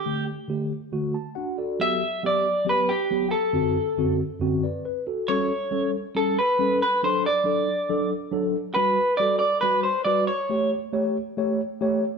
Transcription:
<<
  \new Staff \with { instrumentName = "Clean electric guitar" } { \time 4/4 \key g \major \tempo 4 = 138 g'8 r2. r8 | e''4 d''4 b'8 g'4 a'8~ | a'4. r2 r8 | cis''4. r8 a'8 b'4 b'8 |
c''8 d''2 r4. | b'4 d''8 d''8 b'8 c''8 d''8 cis''8~ | cis''8 r2. r8 | }
  \new Staff \with { instrumentName = "Tine electric piano" } { \time 4/4 \key g \major << { r2 r8 a''8 <d' fis' fis''>8 <fis' a' d''>8~ | <fis' a' d''>8 r2. r8 | r2 r8 <b' d''>8 b'8 <fis' a'>8~ | <fis' a'>8 r2. r8 |
r1 | r1 | r1 | } \\ { <d a g'>8 r8 <d a g'>8 r8 <d a fis'>8 r4. | <fis b g'>8 r8 <fis b g'>8 r8 <fis b g'>8 r8 <fis b g'>8 r8 | <fis, d c' fis'>8 r8 <fis, d c' fis'>8 r8 <fis, d c' fis'>8 r4. | <g cis' a'>8 r8 <g cis' a'>8 r8 <g cis' a'>8 r8 <g cis' a'>8 r8 |
<fis d' a'>8 r8 <fis d' a'>8 r8 <fis d' a'>8 r8 <fis d' a'>8 r8 | <g fis' b'>8 r8 <g fis' a'>8 r8 <g fis' b'>8 r8 <g fis' b'>8 r8 | <a g' cis''>8 r8 <a g' cis''>8 r8 <a g' cis''>8 r8 <a g' cis''>8 r8 | } >> }
>>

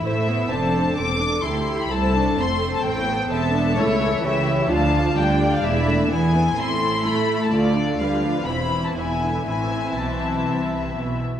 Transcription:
<<
  \new Staff \with { instrumentName = "Violin section" } { \time 4/4 \key a \minor \tempo 4 = 128 e''4 a''4 d'''4 c'''8. b''16 | a''4 c'''8. a''16 g''4 a''4 | cis''4 e''4 a''4 g''8. f''16 | e''4 gis''4 c'''4 b''8. a''16 |
d''4 f''4 b''8. a''16 gis''4 | gis''4 a''2 r4 | }
  \new Staff \with { instrumentName = "Violin section" } { \time 4/4 \key a \minor << { c''4 c''4 a'4 a'4 | c''4 c''4 c''4 e''4 | e''4 cis''4 f''4 d''4~ | d''4 gis'4 a'2 |
a'4 b'4 c''4 e''4 | e''2.~ e''8 r8 | } \\ { c''4 a'4 a'4 g'4 | a'4 a'2. | a'4 g'4 f'2 | e'4 e'4 e'8 e'4. |
f'4 f'4 e'2 | e'2.~ e'8 r8 | } >> }
  \new Staff \with { instrumentName = "Viola section" } { \time 4/4 \key a \minor << { e'4 d'4 c'8 d'8 e'4 | e'8 d'8 c'2 c'8 d'8 | e'4 e'4 d'4 d'4~ | d'4 b4 c'4 e'4 |
f'8 d'8 d'4 c'4 b4 | c'2.~ c'8 r8 | } \\ { a8 b8 c'2. | a2 c'8 b4. | a8 e4. f8 f8 g4 | gis8 a8 b8 b8 a2~ |
a4 g8 f8 e4 e8 d8 | e2.~ e8 r8 | } >> }
  \new Staff \with { instrumentName = "Cello section" } { \clef bass \time 4/4 \key a \minor a,4 f,4 e,4 d,4 | c,4 f,4 a,4 e,4 | cis,4 cis4 d,4 d4 | e,4 e4 a,4 a4 |
d,4 d4 e,4 e,4 | a,4 b,4 c4 b,4 | }
  \new Staff \with { instrumentName = "Double bass section" } { \clef bass \time 4/4 \key a \minor a,,4 f,,4 e,,4 d,4 | c,4 f,,4 a,,4 e,,4 | cis,4 cis,4 d,4 d,4 | e,,4 e,4 a,,4 a,4 |
d,4 d,4 e,,4 e,,4 | a,,4 b,,4 c,4 b,,4 | }
>>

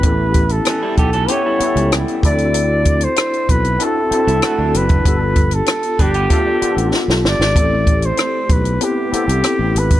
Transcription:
<<
  \new Staff \with { instrumentName = "Flugelhorn" } { \time 4/4 \key a \minor \tempo 4 = 96 b'8. a'8. a'8 cis''4 r8 d''8~ | d''8. c''8. b'8 a'4. b'8~ | b'8. a'8. g'4. r8 d''8~ | d''8. c''8. b'8 g'4. b'8 | }
  \new Staff \with { instrumentName = "Tine electric piano" } { \time 4/4 \key a \minor <b cis' e' g' a'>4. r8 <b cis' e' g' a'>8 <b cis' e' g' a'>4 <c' d' e' fis' a'>8~ | <c' d' e' fis' a'>4 r4 <c' d' e' fis' a'>8 <c' d' e' fis' a'>4 r8 | <b d' f' g' a'>4. r8 <b d' f' g' a'>8 <b d' f' g' a'>4 r8 | <a c' e' g' a'>4. r8 <b c' e' g' b'>8 <b c' e' g' a'>4 r8 | }
  \new Staff \with { instrumentName = "Clean electric guitar" } { \time 4/4 \key a \minor r4 <e cis'>16 <g e'>16 <b g'>16 <cis' a'>16 <b g'>16 <g e'>4~ <g e'>16 r8 | r2 r8. e'16 <a fis'>16 <fis d'>8. | r4. <d' b'>16 <b g'>16 <a f'>16 <f d'>4. r16 | r1 | }
  \new Staff \with { instrumentName = "Fingered electric bass" } { \clef bass \time 4/4 \key a \minor a,,4 r8 b,,8 r8. cis,8 r16 d,8~ | d,4 r8 b,,8 r8. c,16 r16 d,16 fis,,8 | g,,4 r8 g,,8 r8. a,,16 r16 b,,16 g,,16 gis,,16 | a,,4 r8 b,,8 r8. c,16 r16 a,,16 gis,,8 | }
  \new DrumStaff \with { instrumentName = "Drums" } \drummode { \time 4/4 <hh bd>8 <hh bd>16 hh16 <hh ss>8 <hh bd>16 hh16 hh8 hh16 hh16 <hh ss>16 hh16 <hh bd>16 hh16 | hh8 <hh bd>16 hh16 <hh ss>16 hh16 <hh bd>16 hh16 hh8 hh16 hh16 <hh ss>8 hh16 <hh bd>16 | <hh bd>8 <hh bd>16 hh16 <hh ss>16 hh16 <hh bd>16 hh16 <hh bd>8 hh16 hh16 sn16 sn16 sn16 sn16 | <hh bd>8 <hh bd>16 hh16 <hh ss>8 <hh bd>16 hh16 hh8 hh16 hh16 <hh ss>8 hh16 <hh bd>16 | }
>>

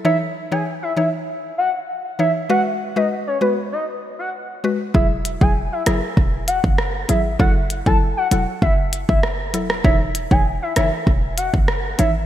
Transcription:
<<
  \new Staff \with { instrumentName = "Soft synth lead" } { \time 4/4 \key cis \minor \tempo 4 = 98 e''16 r8 gis''16 r16 e''16 e''16 r8. fis''16 r8. e''16 r16 | fis''16 r8 dis''16 r16 cis''16 b'16 r16 dis''16 r8 fis''16 r4 | e''16 r8 gis''16 r16 e''16 e''16 r8. fis''16 r8. e''16 r16 | fis''16 r8 a''16 r16 fis''16 fis''16 r16 e''16 r8 e''16 r4 |
e''16 r8 gis''16 r16 e''16 e''16 r8. fis''16 r8. e''16 r16 | }
  \new Staff \with { instrumentName = "Synth pluck" } { \time 4/4 \key cis \minor <e dis' cis''>16 r8 <e dis' cis''>16 r8 <e dis' cis''>16 r4. r16 <e dis' cis''>16 r16 | <gis fis' b'>16 r8 <gis fis' b'>16 r8 <gis fis' b'>16 r4. r16 <gis fis' b'>16 r16 | <fis e' gis'>16 r8 <fis e' gis'>16 r8 <fis e' gis'>16 r4. r16 <fis e' gis'>16 r16 | <fis e' a'>16 r8 <fis e' a'>16 r8 <fis e' a'>16 r4. r16 <fis e' a'>16 r16 |
<e dis' cis''>16 r8 <e dis' cis''>16 r8 <e dis' cis''>16 r4. r16 <e dis' cis''>16 r16 | }
  \new Staff \with { instrumentName = "808-style bass" } { \clef bass \time 4/4 \key cis \minor r1 | r1 | e,,8. e,,8 r16 fis,,16 r16 e,,8. fis,,8. gis,,8 | fis,,8. fis,,8 r16 e,,16 r16 fis,,8. fis,,8. e,,8 |
e,,8. e,,8 r16 fis,,16 r16 e,,8. fis,,8. gis,,8 | }
  \new DrumStaff \with { instrumentName = "Drums" } \drummode { \time 4/4 r4 r4 r4 r4 | r4 r4 r4 r4 | bd8 hh16 bd16 r8 <hh ss>8 bd8 hh16 bd16 ss8 hh8 | bd8 hh16 bd16 r8 hh8 bd8 hh16 bd16 ss8 hh16 ss16 |
bd8 hh16 bd16 r8 <hh ss>8 bd8 hh16 bd16 ss8 hh8 | }
>>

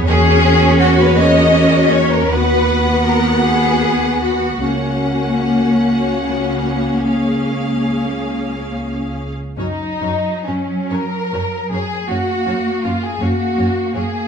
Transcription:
<<
  \new Staff \with { instrumentName = "Violin section" } { \time 12/8 \key fis \major \tempo 4. = 50 cis''2. fis''2. | fis''2. eis''2~ eis''8. r16 | cis''8 cis''8 cis''8 cis''8 cis''8 cis''8 cis''8 cis''8 cis''8 cis''8 cis''8 cis''8 | }
  \new Staff \with { instrumentName = "Violin section" } { \time 12/8 \key fis \major gis'4 fis'16 b'16 dis''4 cis''16 ais'16 b'4 ais'8 gis'4 fis'8 | cis'1~ cis'4. r8 | dis'4 cis'8 ais'4 gis'8 fis'4 eis'16 gis'16 fis'4 gis'8 | }
  \new Staff \with { instrumentName = "Viola section" } { \time 12/8 \key fis \major << { fis'2. fis'2. | fis'2. gis'2~ gis'8. r16 | fis'8 fis'8 fis'8 fis'8 fis'8 fis'8 fis'8 fis'8 fis'8 fis'8 fis'8 fis'8 | } \\ { ais2. b2. | ais2 b4 cis'2~ cis'8. r16 | cis'8 cis'8 cis'8 cis'8 cis'8 cis'8 cis'8 cis'8 cis'8 cis'8 cis'8 cis'8 | } >> }
  \new Staff \with { instrumentName = "Cello section" } { \time 12/8 \key fis \major cis'4. cis'4. b2. | ais1~ ais4~ ais16 r8. | fis2. ais4. ais4. | }
  \new Staff \with { instrumentName = "Double bass section" } { \clef bass \time 12/8 \key fis \major e,2. dis,2. | cis,1~ cis,4.~ cis,16 r16 | fis,8 fis,8 fis,8 fis,8 fis,8 fis,8 fis,8 fis,8 fis,8 fis,8 fis,8 fis,8 | }
>>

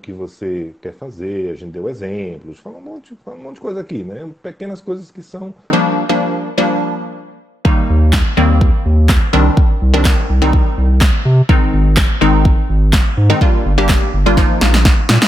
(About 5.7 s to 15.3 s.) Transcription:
<<
  \new Staff \with { instrumentName = "Synth stab" } { \time 4/4 \key g \phrygian \tempo 4 = 125 <f g bes d'>8. <f g bes d'>8. r16 <f g bes d'>4.~ <f g bes d'>16 r8 | <ees g bes ees'>4~ <ees g bes ees'>16 r16 <ees g bes c'>4.~ <ees g bes c'>16 r16 <ees g c' d'>8~ | <ees g c' d'>8 r16 <ees g c' d'>8. r16 <ees g c' ees'>4.~ <ees g c' ees'>16 r8 | <ees aes c' ees'>4~ <ees aes c' ees'>16 r16 <ees aes c' ees'>4.~ <ees aes c' ees'>16 r8 <ees aes c' ees'>16 |
<g bes d' f'>8. <g bes d' g'>8. r16 <g bes d' f'>16 <f bes ees' f'>4.~ <f bes ees' f'>16 r16 | }
  \new Staff \with { instrumentName = "Sub bass" } { \clef bass \time 4/4 \key g \phrygian r1 | r8 ees,4 ees,4 ees,4 c,8 | r8 c,4 c,4 c,4 c8 | r8 aes,,4 aes,,4 aes,,4 aes,8 |
r8 g,,4 g,,4 bes,,4 bes,16 r16 | }
  \new DrumStaff \with { instrumentName = "Drums" } \drummode { \time 4/4 r4 r4 r4 r4 | bd4 <hc bd sn>4 bd4 <hc bd sn>4 | bd4 <hc bd sn>4 bd4 <hc bd sn>4 | bd4 <hc bd sn>4 bd4 <hc bd sn>4 |
bd4 <hc bd sn>4 <bd sn>8 sn16 sn16 <bd sn>8 sn16 sn16 | }
>>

